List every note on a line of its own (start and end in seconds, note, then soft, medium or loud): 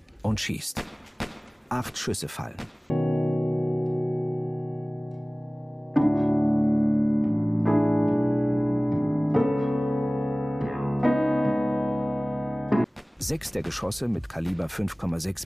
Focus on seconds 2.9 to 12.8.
2.90 3.81 B2 soft
2.90 3.82 D#3 soft
2.90 3.82 F#3 soft
2.90 5.09 C#4 soft
2.90 5.08 C#5 medium
5.96 7.19 D2 medium
5.96 7.20 A2 medium
5.96 7.57 D4 medium
5.96 7.57 E4 medium
5.96 7.58 F#4 medium
7.24 8.04 A1 medium
7.65 9.26 D4 medium
7.65 9.27 E4 medium
7.65 9.27 G#4 medium
8.08 8.89 B1 medium
8.92 9.31 G#1 medium
9.34 10.57 C#2 medium
9.34 10.58 C#3 medium
9.34 10.95 B3 medium
9.34 10.95 C#4 medium
9.34 10.96 A4 medium
10.61 11.42 C#2 medium
11.03 12.64 B3 medium
11.03 12.64 C#4 medium
11.03 12.65 D#4 medium
11.45 12.68 C#2 medium
12.72 12.84 B1 loud
12.72 12.84 B2 medium
12.72 12.84 G#3 medium
12.72 12.84 E4 medium
12.72 12.80 F4 medium
12.80 12.84 F#4 medium